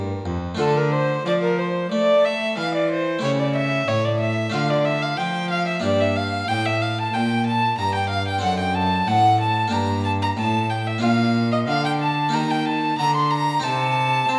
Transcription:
Already playing: G2 A#3 D4 A#4
0.25 F2
0.55 D3 A3 D4 F4 A4
0.59 D3 A4
0.75 A#4
0.91 C5
1.25 F3 D5
1.41 A#4
1.58 C5
1.90 A3 D5
2.24 E5
2.57 E3 F5
2.74 D5
2.90 C5
3.19 C#3 A3 E4 G4
3.23 C#3 C#5
3.39 D5
3.55 E5
3.88 A2 C#5
4.05 D5
4.20 E5
4.50 D3 A3 D4 F4 F5
4.54 D3 F5
4.70 D5
4.85 E5
5.02 F5
5.17 F3 G5
5.50 F5
5.67 E5
5.80 G2 A#3 D4 G4 D5
5.84 G2 D5
6.00 E5
6.16 F5
6.48 A2 G5
6.65 E5
6.82 F5
6.98 A5
7.13 A#2 G5
7.46 A5
7.78 G2 A#5
7.95 G5
8.09 F5
8.28 G5
8.39 C4 D4 A4
8.43 F#2 F#5
8.59 G5
8.74 A5
9.07 A2 F#5
9.40 A5
9.68 A#3 D4 G4
9.72 G2 A#5
10.05 A5
10.21 A#5
10.36 A2 A5
10.70 G5
10.86 E5
10.98 A#3 D4 F4 F5
11.02 A#2 F5
11.52 D#5
11.67 D3 F5
11.84 G5
12.00 A5
12.29 A#3 D#4 G4 A#5
12.33 D#3 A#5
12.50 G5
12.65 A5 A#5
12.71 A5
12.97 D3 A#5
13.14 C6
13.30 A#5
13.60 C4 D#4 G4 A5
13.64 C3 A5
14.29 C4

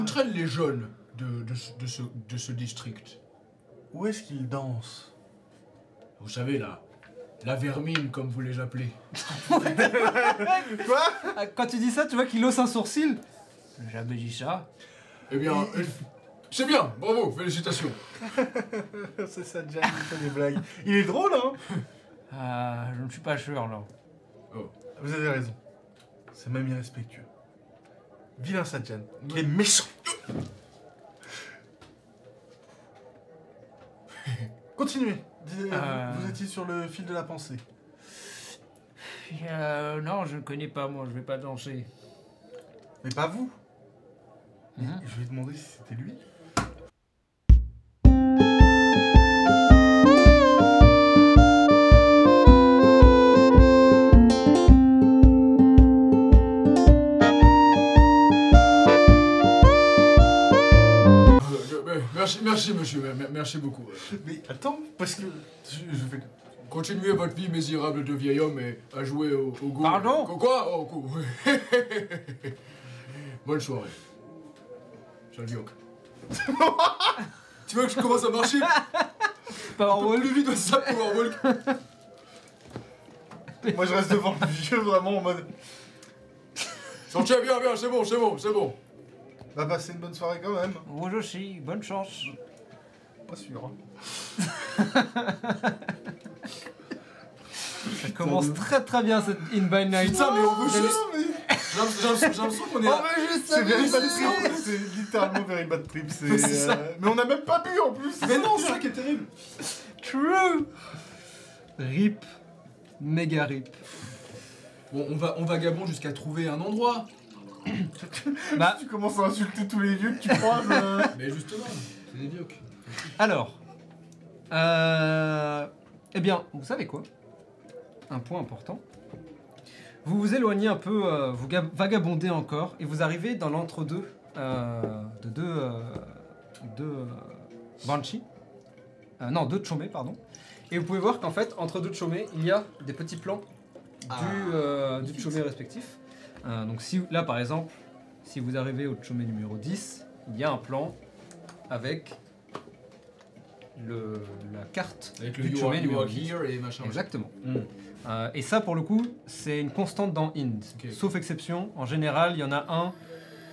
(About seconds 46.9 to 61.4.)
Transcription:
47.49 kick
48.05 F2 C4, kick
48.39 A4 G#5
48.60 F2 A5, kick
48.94 C4 G#5
49.14 F2 A5, kick
49.47 A4 F5
49.70 F2 C4 D#5, kick
50.03 D4 D5
50.17 F4
50.25 A#2 D4, kick
50.45 C5
50.60 A#4 F5
50.81 A#2 D5, kick
51.16 D4
51.36 A#2 F5, kick
51.68 A#4 D5
51.92 A#2 D4, kick
52.25 F4 C5
52.45 F2 C4 B4, kick
52.79 A4 C5
53.02 F2 B4, kick
53.35 C4 C5
53.50 B4
53.54 F2, kick
53.59 C5
53.91 A4
54.12 F2 A#3, kick
54.30 C4
54.46 D4
54.55 F4
54.68 F2 C4, kick
55.01 A4
55.23 F2, kick
55.59 C4
55.78 F2, kick
56.12 A4
56.32 F2 C4, kick
56.65 D4
56.76 F4
56.86 A#2 D4, kick
57.21 A#4 D#5 F5 G#5
57.42 A#2 A#5, kick
57.74 D4 G#5
57.96 A#2 A#5, kick
58.30 A#4 G#5
58.52 A#2 D4 F5, kick
58.86 F4 A4 B4 D5
59.08 A#2 D4, kick
59.42 A#4 F5
59.62 A#2 D5, kick
59.97 D4
60.17 A#2 F5, kick
60.51 A#4 D5
60.72 A2, kick
61.04 G2 C5
61.26 F2 C4, kick
61.30 B4

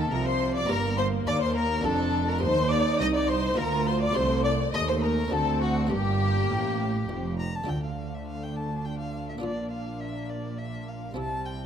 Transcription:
Already playing: D#3 A#3 D4 F4 A4
0.00 A5
0.11 C2 C3 F3 A#4 A#5
0.25 C5 C6
0.55 D5 D6
0.65 G1 G2 A#3 D#4 G4 A#4 A#5
0.70 G2 A#3
0.98 C5 C6
1.26 D#2 D5 D6
1.40 C5 C6
1.55 A#4 A#5
1.81 F1 F2 D4 F4 A4
1.86 F2 A5
2.27 A#4 A#5
2.39 D#2 D#4 G4 C5 C6
2.43 D#2
2.70 D5 D6
2.99 C2 D#5 D#6
3.14 D5 D6
3.28 C5 C6
3.54 D2 A#3 F4 A#4
3.58 D2 A#5
3.86 C5 C6
4.00 D5 D6
4.12 C2 A3 D#4 G4 C5 C6
4.17 C2
4.45 D5 D6
4.73 D#2 A3 D#5 D#6
4.88 C5 C6
5.03 A#4 A#5
5.28 D2 C4 D4 F#4 A4
5.32 D2 A4 A5
5.61 F#4 F#5
5.87 G1 G2 A#3 D4 G4
5.91 G2 A#3 G4 G5
6.49 A1 A2
7.09 F1 F2
7.39 A#5
7.55 A5
7.64 D2 A3 D4 F4
7.68 D3 A3 D4 F4 G5
7.84 F5
8.14 E5
8.28 F5
8.43 G5
8.56 A5
8.85 G5
8.99 F5
9.29 E5
9.38 A#3 D4 F4 D5
9.43 A#1 A#2 A#3
9.71 F5
10.00 E5
10.29 D5
10.59 E5
10.88 F5
11.14 C2 C3 G3 C4 E4 A5
11.45 G5

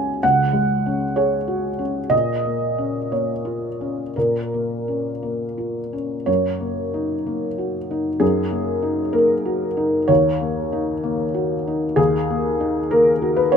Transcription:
Already playing: C#2 G#3 C#4 F#4 G#4 G#5
0.23 C#2 F#5
0.53 G#3
0.86 C#4
1.16 G#4 C#5
1.48 F#4
1.79 C#4
2.10 A#2 D#5
2.45 A#3
2.78 C#4
3.12 A#3 C#5
3.45 F4
3.81 C#4
4.16 A#2 A#4
4.54 A#3
4.88 C#4
5.23 A#3
5.58 F4
5.93 C#4
6.26 F#2 C#5
6.60 A#3
6.94 D#4
7.26 A#3
7.58 F#4
7.91 D#4
8.20 F#2 G#4
8.51 A#3
8.82 D#4
9.13 A#3 A#4
9.45 F#4
9.77 D#4
10.08 D#2 C#5
10.41 A#3
10.72 D#4
11.04 A#3
11.34 F#4
11.67 D#4
11.96 D#2 G#4
12.30 A#3
12.60 D#4
12.91 A#3 A#4
13.22 F#4
13.36 B4
13.52 D#4 C#5

